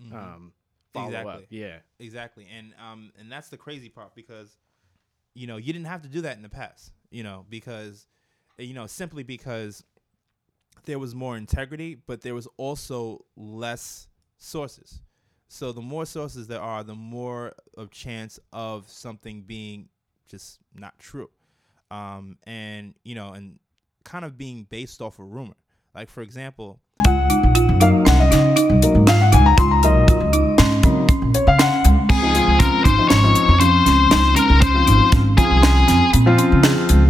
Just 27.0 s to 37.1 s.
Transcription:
<<
  \new Staff \with { instrumentName = "Lead electric guitar" } { \time 5/4 \key des \major \tempo 4 = 119 r1 r4 | r1 r4 | aes'4 bes'8 c''8 des''4 c''4. bes'8 | c''4 r8 aes'4. r2 | }
  \new Staff \with { instrumentName = "Grand piano" } { \time 5/4 \key des \major ges''4. f''8 ges''16 ees''4. r16 f''16 ges''16 aes''16 bes''16 | c'''16 bes''16 ees''2~ ees''8 r8 des''16 f''16 ges''8 r8 | r16 <f c' ees'>16 <f c' f'>4 r16 <f c' ees'>16 r16 <f c' ees'>8 r16 <f c' f'>4. r8 | r16 <f c' f'>4 r16 <f c' f'>4~ <f c' f'>16 r8 <f c' f'>4. r16 | }
  \new Staff \with { instrumentName = "Grand piano" } { \time 5/4 \key des \major r4. <ges bes ees'>8 r4. <ges bes ees'>8 r4 | r8 <ges bes ees'>8 r4. <ges bes ees'>8 r2 | r1 r4 | r1 r4 | }
  \new Staff \with { instrumentName = "Marimba" } { \time 5/4 \key des \major f'8 ees'8 f'8 ees'8 des'8 ees'8 ees'4 f'8 ees'8 | f'8 ges'8 f'8 ees'8 des'8 c'8 des'4 des'4 | c'4 des'8 ees'8 des'4 des'8 des'8 ees'8 des'8 | des'8 ees'8 des'8 c'8 des'8 c'8 c'8 des'8 aes'4 | }
  \new Staff \with { instrumentName = "Upright bass" } { \clef bass \time 5/4 \key des \major des,8 r16 bes,,8 ges,8 r16 c,8 des8 r16 c,16 r16 aes,8. des,8 | des,8. bes,,8 des,8 r16 aes,8 des8 r16 bes,,16 r16 des8 r16 des,16 r16 | des,8. des,8 r16 aes,,16 r16 aes,,8 r16 f,8. des,8 des,8 r16 des,16~ | des,8 aes,,16 r16 aes,,8 r16 c,8. f,16 r16 bes,8 r16 des8 r16 des,8 | }
  \new DrumStaff \with { instrumentName = "Drums" } \drummode { \time 5/4 <hh bd>8 hh8 hh8 hh8 <hh sn>8 <hh sn>8 hh8 hh8 <hh sn>8 hh8 | <hh bd>8 hh8 <hh bd>8 hh8 <hh sn>8 <hh bd>8 <hh bd>8 hh8 <hh sn>8 hh8 | <cymc bd>8 hh8 <hh bd>8 <hh bd>8 <hh sn>8 hh8 hh8 <hh sn>8 <hh sn>8 hh8 | <hh bd>8 hh8 <hh bd sn>8 <hh bd>8 <hh sn>8 <hh sn>8 hh8 hh8 <hh sn>8 hh8 | }
>>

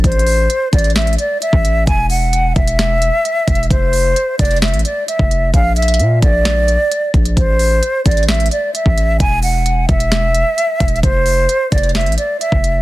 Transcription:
<<
  \new Staff \with { instrumentName = "Flute" } { \time 4/4 \key a \phrygian \tempo 4 = 131 c''4. d''8 e''8 d''8 e''4 | gis''8 fis''4 e''2~ e''8 | c''4. d''8 e''8 d''8 e''4 | f''8 e''4 d''2~ d''8 |
c''4. d''8 e''8 d''8 e''4 | gis''8 fis''4 e''2~ e''8 | c''4. d''8 e''8 d''8 e''4 | }
  \new Staff \with { instrumentName = "808-style bass" } { \clef bass \time 4/4 \key a \phrygian a,,4 r8 a,,4 r8. a,,8. | e,,4. e,,4~ e,,16 r8. e,,8 | f,,4 r8 f,,8. a,,16 r8. f,,8. | bes,,4 bes,8 bes,,4~ bes,,16 r8. bes,,8 |
a,,4 r8 a,,4 r8. a,,8. | e,,4. e,,4~ e,,16 r8. e,,8 | f,,4 r8 f,,8. a,,16 r8. f,,8. | }
  \new DrumStaff \with { instrumentName = "Drums" } \drummode { \time 4/4 \tuplet 3/2 { <hh bd>16 hh16 hh16 hho16 r16 r16 } hh8 <hh bd>32 hh32 hh32 hh32 <hh sn>32 hh32 hh32 hh32 hh8 hh16 bd16 hh8 | <hh bd>8 hho8 hh8 <hh bd>16 hh16 <hh sn>8 hh8 \tuplet 3/2 { hh16 r16 r16 <hh bd>16 hh16 hh16 } | <hh bd>8 hho8 hh8 <hh bd>32 hh32 hh32 hh32 <hh sn>32 hh32 hh32 hh32 hh8 hh16 bd16 hh8 | <hh bd>8 <hh hho>32 hh32 hh32 hh32 hh8 <hh bd>8 <hh sn>8 hh8 hh8 <hh bd>16 hh16 |
<hh bd>8 hho8 hh8 <hh bd>32 hh32 hh32 hh32 <hh sn>32 hh32 hh32 hh32 hh8 hh16 bd16 hh8 | <hh bd>8 hho8 hh8 <hh bd>16 hh16 <hh sn>8 hh8 \tuplet 3/2 { hh16 r16 r16 <hh bd>16 hh16 hh16 } | <hh bd>8 hho8 hh8 <hh bd>32 hh32 hh32 hh32 <hh sn>32 hh32 hh32 hh32 hh8 hh16 bd16 hh8 | }
>>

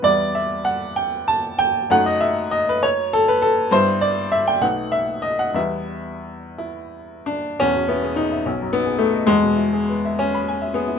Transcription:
\new Staff \with { instrumentName = "Upright piano" } { \time 6/8 \key e \minor \tempo 4. = 66 << { d''8 e''8 fis''8 g''8 a''8 g''8 | fis''16 dis''16 e''8 dis''16 b'16 cis''8 a'16 b'16 a'8 | c''8 d''8 e''16 g''16 fis''8 e''8 dis''16 fis''16 | e''4. e'4 d'8 |
\key e \major cis'8 b8 dis'8 cis'8 b8 a8 | gis4. cis'4 b8 | } \\ { <e, g b e'>2. | <fis, a dis'>2. | <g, g b e'>4. <b,, a b dis'>4. | <e, g b e'>2. |
<e,, e,>16 b,16 e'16 gis'16 b'16 e''16 b,,16 fis,16 dis'16 gis'16 b'16 dis''16 | <e,, e,>16 b,16 e'16 gis'16 b'16 e''16 gis''16 b''16 gis''16 e''16 gis'16 e'16 | } >> }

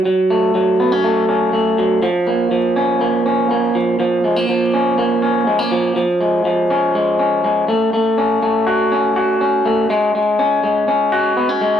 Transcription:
\new Staff \with { instrumentName = "Clean electric guitar" } { \time 4/4 \key ais \phrygian \tempo 4 = 122 fis8 a8 fis8 b16 cis'16 a8 cis'8 a8 fis8 | eis8 ais8 eis8 cis'8 ais8 cis'8 ais8 eis8 | eis8 gis16 ais16 eis8 cis'8 ais8 cis'8 gis16 ais16 eis8 | eis8 gis8 eis8 cis'8 gis8 cis'8 gis8 a8 |
a8 cis'8 a8 fis'8 cis'8 fis'8 cis'8 a8 | gis8 gis8 cis'8 gis8 cis'8 fis'8 b16 cis'16 gis8 | }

